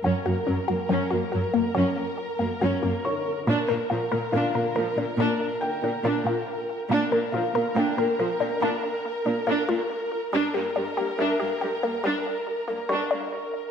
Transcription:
0.00 1.29 E6 soft
0.04 0.13 F#2 medium
0.04 0.17 F#3 medium
0.04 0.25 C#4 soft
0.04 3.43 A#4 soft
0.26 0.34 F#2 soft
0.26 0.34 A#3 soft
0.26 0.39 F#4 medium
0.47 0.56 F#2 soft
0.47 0.56 F#3 soft
0.47 0.60 C#4 soft
0.68 0.77 F#2 soft
0.68 0.77 A#3 soft
0.68 0.81 F#4 medium
0.89 0.98 F#2 medium
0.89 1.02 F#3 medium
0.89 1.10 C#4 medium
1.10 1.20 F#2 soft
1.10 1.21 A#3 soft
1.10 1.24 F#4 medium
1.32 1.42 F#2 soft
1.32 1.42 F#3 soft
1.32 1.45 F#4 medium
1.54 1.63 F#2 soft
1.54 1.67 A#3 medium
1.54 1.63 A#3 soft
1.75 1.84 F#2 medium
1.75 1.88 F#3 medium
1.75 1.96 C#4 medium
2.39 2.49 F#2 soft
2.39 2.52 A#3 soft
2.39 2.48 A#3 soft
2.61 2.70 F#2 medium
2.61 2.74 F#3 medium
2.61 2.82 C#4 medium
2.83 2.91 F#2 soft
2.83 2.92 A#3 soft
2.83 2.96 C#4 medium
3.05 5.58 C#5 soft
3.05 5.58 C#6 soft
3.47 3.56 A#2 medium
3.47 3.60 A#3 medium
3.47 3.68 D4 medium
3.47 6.87 A#4 medium
3.68 3.77 A#2 soft
3.68 3.77 A#3 soft
3.68 3.81 A#4 medium
3.90 3.98 A#2 soft
3.90 3.99 F3 soft
3.90 4.03 F4 soft
4.12 4.20 A#2 soft
4.12 4.21 A#3 soft
4.12 4.25 A#4 medium
4.32 4.41 A#2 medium
4.32 4.46 A#3 medium
4.32 4.54 D4 medium
4.32 6.86 F4 soft
4.32 6.86 F5 medium
4.54 4.62 A#2 soft
4.54 4.64 A#3 soft
4.54 4.68 A#4 medium
4.75 4.83 A#2 soft
4.75 4.86 F3 soft
4.75 4.89 A#4 medium
4.97 5.05 A#2 soft
4.97 5.06 A#3 soft
4.97 5.10 D4 soft
5.17 5.25 A#2 medium
5.17 5.32 A#3 medium
5.17 5.39 D4 medium
5.61 7.75 G5 medium
5.82 5.90 A#2 soft
5.82 5.93 A#3 soft
5.82 5.96 D4 soft
6.04 6.12 A#2 medium
6.04 6.18 A#3 medium
6.04 6.25 D4 medium
6.24 6.32 A#2 soft
6.24 6.35 A#3 soft
6.24 6.39 F4 medium
6.89 6.97 A#2 medium
6.89 7.04 A#3 medium
6.89 7.11 D4 medium
6.89 10.29 A#4 medium
7.11 7.19 A#2 soft
7.11 7.21 A#3 soft
7.11 7.25 A#4 medium
7.32 7.40 A#2 medium
7.32 7.43 F3 soft
7.32 7.47 F4 medium
7.32 9.86 F5 soft
7.54 7.62 A#2 soft
7.54 7.64 A#3 soft
7.54 7.68 A#4 medium
7.76 7.84 A#2 medium
7.76 7.89 A#3 medium
7.76 7.97 D4 medium
7.76 10.29 G5 medium
7.97 8.05 A#2 soft
7.97 8.06 A#3 soft
7.97 8.11 A#4 medium
8.18 8.26 A#2 soft
8.18 8.27 F3 medium
8.18 8.32 A#4 medium
8.40 8.48 A#2 soft
8.40 8.49 A#3 soft
8.40 8.53 D4 soft
8.61 8.69 A#2 medium
8.61 8.75 A#3 medium
8.61 8.82 D4 medium
9.26 9.34 A#2 soft
9.26 9.34 A#3 medium
9.26 9.39 D4 medium
9.47 9.55 A#2 medium
9.47 9.60 A#3 medium
9.47 9.68 D4 medium
9.69 9.77 A#2 medium
9.69 9.78 A#3 soft
9.69 9.82 F4 medium
10.33 10.41 G2 medium
10.33 10.46 G3 medium
10.33 10.53 D4 medium
10.33 13.71 A#4 medium
10.54 10.62 G2 soft
10.54 10.63 A#3 soft
10.54 10.67 G4 medium
10.76 10.84 G2 medium
10.76 10.84 G3 soft
10.76 10.89 D4 medium
10.97 11.06 G2 soft
10.97 11.06 A#3 soft
10.97 11.10 G4 medium
11.18 11.27 G2 medium
11.18 11.32 G3 medium
11.18 11.39 D4 medium
11.18 13.71 E5 soft
11.40 11.49 G2 soft
11.40 11.50 A#3 soft
11.40 11.53 G4 medium
11.61 11.70 G2 soft
11.61 11.71 G3 medium
11.61 11.74 G4 medium
11.83 11.92 G2 soft
11.83 11.96 A#3 medium
11.83 11.93 A#3 soft
12.04 12.13 G2 medium
12.04 12.17 G3 medium
12.04 12.25 D4 medium
12.68 12.77 G2 soft
12.68 12.81 A#3 medium
12.68 12.78 A#3 soft
12.89 12.99 G2 medium
12.89 13.02 G3 medium
12.89 13.11 D4 medium
12.89 13.71 C#6 medium
13.11 13.21 G2 soft
13.11 13.21 A#3 soft
13.11 13.24 D4 medium

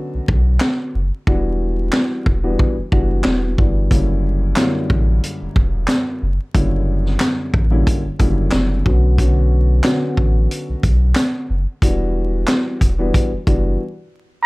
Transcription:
0.00 0.96 D3 medium
0.00 0.96 F#3 medium
0.00 0.96 B3 medium
0.00 0.96 C#4 medium
0.00 0.96 F#4 loud
0.14 0.20 B1 medium
0.28 0.58 B1 medium
0.28 kick loud
0.60 snare loud
0.60 clap medium
0.95 1.11 F#1 medium
1.27 1.89 E1 loud
1.27 2.34 E3 medium
1.27 2.34 G3 medium
1.27 2.34 B3 medium
1.27 2.34 D4 medium
1.27 2.35 F#4 loud
1.27 kick loud
1.92 snare loud
1.92 clap medium
2.26 2.56 E1 medium
2.26 kick medium
2.43 2.74 E3 medium
2.43 2.74 G3 medium
2.43 2.74 B3 medium
2.43 2.74 D4 medium
2.43 2.74 F#4 medium
2.59 kick loud
2.78 2.84 F#1 soft
2.92 3.22 F#1 medium
2.92 3.53 E3 medium
2.92 3.53 G3 medium
2.92 3.53 B3 medium
2.92 3.53 D4 medium
2.92 3.53 F#4 loud
2.92 kick medium
3.24 3.55 E1 loud
3.24 snare loud
3.24 clap medium
3.58 3.88 G1 loud
3.58 3.89 E3 medium
3.58 3.89 G3 medium
3.58 3.89 B3 medium
3.58 3.89 D4 medium
3.58 3.89 F#4 medium
3.58 kick medium
3.91 4.53 F#1 loud
3.91 4.52 F#2 medium
3.91 4.52 D3 medium
3.91 4.52 G3 medium
3.91 4.52 A#3 medium
3.91 4.52 C#4 medium
3.91 4.52 E4 loud
3.91 kick loud
3.91 closed hi-hat loud
4.56 6.23 F#2 medium
4.56 6.24 D3 medium
4.56 6.24 G3 medium
4.56 6.24 A#3 medium
4.56 6.24 C#4 medium
4.56 6.24 E4 medium
4.56 snare loud
4.56 clap medium
4.56 closed hi-hat medium
4.90 5.20 A1 loud
4.90 kick medium
5.24 closed hi-hat medium
5.42 5.47 E1 soft
5.56 5.86 E1 medium
5.56 kick medium
5.87 snare loud
5.87 clap medium
5.87 closed hi-hat medium
6.22 6.38 F#1 medium
6.55 7.17 F#1 loud
6.55 7.61 F#2 medium
6.55 7.62 D3 medium
6.55 7.62 G3 medium
6.55 7.62 A#3 medium
6.55 7.62 C#4 medium
6.55 7.62 E4 loud
6.55 kick loud
6.55 closed hi-hat loud
7.06 snare soft
7.20 snare loud
7.20 clap medium
7.20 closed hi-hat medium
7.54 7.83 A1 medium
7.54 kick medium
7.71 8.01 F#2 medium
7.71 8.01 D3 medium
7.71 8.01 G3 medium
7.71 8.02 A#3 medium
7.71 8.02 C#4 medium
7.71 8.02 E4 loud
7.87 kick loud
7.87 closed hi-hat medium
8.05 8.11 F#1 medium
8.19 8.49 F#1 medium
8.19 8.81 F#2 medium
8.19 8.81 D3 medium
8.19 8.81 G3 medium
8.19 8.81 A#3 medium
8.19 8.81 C#4 medium
8.19 8.81 E4 loud
8.19 kick medium
8.19 closed hi-hat medium
8.51 8.82 F#1 medium
8.51 snare loud
8.51 clap medium
8.51 closed hi-hat medium
8.85 9.81 B1 medium
8.85 9.16 D3 medium
8.85 9.16 F#3 medium
8.85 9.16 B3 medium
8.85 9.16 C#4 medium
8.85 9.16 F#4 medium
8.85 kick medium
9.18 9.80 D3 loud
9.18 9.80 F#3 medium
9.18 9.80 B3 medium
9.18 9.80 C#4 medium
9.18 9.80 F#4 medium
9.18 kick loud
9.18 closed hi-hat loud
9.83 11.51 D3 medium
9.83 11.51 F#3 medium
9.83 11.51 B3 medium
9.83 11.51 C#4 medium
9.83 11.51 F#4 loud
9.83 snare loud
9.83 clap medium
9.83 closed hi-hat medium
10.17 10.47 A1 medium
10.17 kick medium
10.51 closed hi-hat medium
10.69 10.75 B1 soft
10.83 11.13 B1 medium
10.83 kick loud
10.83 closed hi-hat medium
11.15 snare loud
11.15 clap medium
11.15 closed hi-hat medium
11.50 11.66 F#1 medium
11.82 12.44 E1 loud
11.82 12.89 E3 medium
11.82 12.89 G3 medium
11.82 12.89 B3 medium
11.82 12.89 D4 medium
11.82 12.89 F#4 loud
11.82 kick loud
11.82 closed hi-hat loud
12.47 snare loud
12.47 clap medium
12.47 closed hi-hat medium
12.81 13.11 E1 medium
12.81 kick medium
12.81 closed hi-hat medium
12.99 13.29 E3 medium
12.99 13.29 G3 medium
12.99 13.29 B3 loud
12.99 13.29 D4 medium
12.99 13.29 F#4 medium
13.14 kick loud
13.14 closed hi-hat medium
13.33 13.38 F#1 soft
13.47 13.77 F#1 medium
13.47 13.80 E3 medium
13.47 13.80 G3 medium
13.47 13.80 B3 medium
13.47 13.80 D4 medium
13.47 13.80 F#4 loud
13.47 kick medium
13.47 closed hi-hat medium

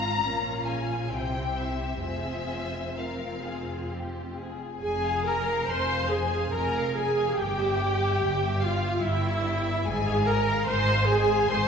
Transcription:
0.00 0.21 G#1 medium
0.00 0.21 G#2 medium
0.00 0.21 C4 medium
0.00 0.22 F4 medium
0.00 0.23 F5 medium
0.00 0.62 A#5 medium
0.22 1.10 A#1 medium
0.22 1.10 A#2 soft
0.22 1.10 C#4 soft
0.22 1.08 F4 medium
0.22 0.67 A#4 soft
0.22 1.10 F5 soft
0.66 1.10 G#4 soft
0.66 1.10 G#5 medium
1.09 2.02 C2 medium
1.09 2.03 C3 soft
1.09 2.02 C4 soft
1.09 2.03 E4 soft
1.09 2.02 G4 soft
1.09 2.01 C5 soft
1.09 1.56 G5 medium
1.57 2.02 E5 medium
2.02 4.56 F1 soft
2.02 4.57 F2 soft
2.02 2.95 C4 soft
2.02 2.95 F4 soft
2.02 2.97 G#4 soft
2.02 2.95 C5 soft
2.02 2.95 E5 medium
2.97 4.58 C4 medium
2.97 4.58 F4 medium
2.97 3.40 A#4 medium
2.97 3.90 F5 soft
3.43 3.90 G#4 soft
3.91 4.37 G4 soft
4.37 4.82 G#4 soft
4.81 5.58 F1 medium
4.81 5.59 F2 medium
4.81 5.23 G#4 medium
4.81 5.23 G#5 medium
4.81 5.03 G#5 medium
5.05 5.26 F5 medium
5.26 5.69 A#4 medium
5.26 5.48 G#5 soft
5.26 5.68 A#5 medium
5.49 5.70 F5 soft
5.68 6.43 F1 medium
5.68 6.43 F2 medium
5.68 6.11 C5 medium
5.68 5.89 G#5 medium
5.68 6.11 C6 medium
5.91 6.12 F5 medium
6.11 6.53 G#4 medium
6.11 6.53 G#5 medium
6.11 6.33 G#5 medium
6.34 6.54 F5 soft
6.51 7.27 F1 medium
6.51 7.27 F2 medium
6.51 6.95 A#4 medium
6.51 6.73 G#5 medium
6.51 6.94 A#5 medium
6.76 6.96 F5 medium
6.94 7.38 G#4 medium
6.94 7.36 G#5 medium
6.98 7.18 G#5 medium
7.18 7.38 F5 medium
7.35 8.11 G1 medium
7.35 8.11 G2 medium
7.35 8.63 G4 loud
7.35 8.59 G5 medium
7.41 7.59 G5 medium
7.59 7.79 E5 medium
7.81 8.01 G5 medium
8.02 8.22 E5 medium
8.21 8.94 G1 medium
8.21 8.94 G2 medium
8.21 8.42 G5 medium
8.43 8.63 E5 medium
8.61 9.04 F4 medium
8.61 9.03 F5 medium
8.61 8.84 G5 medium
8.83 9.04 E5 soft
9.03 9.77 G1 medium
9.03 9.77 G2 medium
9.03 9.88 E4 medium
9.03 9.87 E5 medium
9.03 9.23 G5 medium
9.24 9.45 E5 medium
9.45 9.66 G5 medium
9.66 9.87 E5 medium
9.85 10.60 G#1 medium
9.85 10.60 G#2 medium
9.85 10.29 G#4 medium
9.85 10.06 G#5 medium
9.85 10.28 G#5 medium
10.08 10.29 F5 medium
10.28 10.70 A#4 loud
10.28 10.49 G#5 medium
10.28 10.69 A#5 medium
10.50 10.70 F5 medium
10.68 11.40 G#1 medium
10.68 11.40 G#2 medium
10.68 11.09 C5 loud
10.68 10.88 G#5 medium
10.68 11.09 C6 medium
10.89 11.10 F5 medium
11.07 11.50 G#4 loud
11.07 11.48 G#5 medium
11.07 11.29 G#5 medium
11.32 11.51 F5 medium
11.48 11.67 G#1 medium
11.48 11.67 G#2 medium
11.48 11.67 C5 medium
11.48 11.67 G#5 medium
11.48 11.67 C6 medium

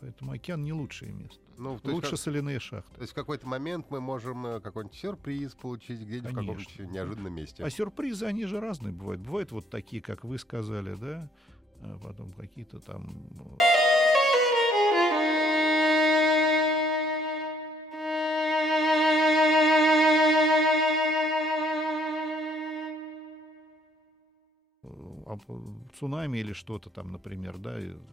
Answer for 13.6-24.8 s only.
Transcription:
13.60 13.77 F5 medium
13.76 14.13 D#5 medium
14.15 14.33 C#5 medium
14.33 14.53 B4 medium
14.54 14.73 A#4 medium
14.73 14.93 G#4 medium
14.94 15.14 F4 medium
15.14 17.42 D#4 medium
17.97 22.84 D#4 medium

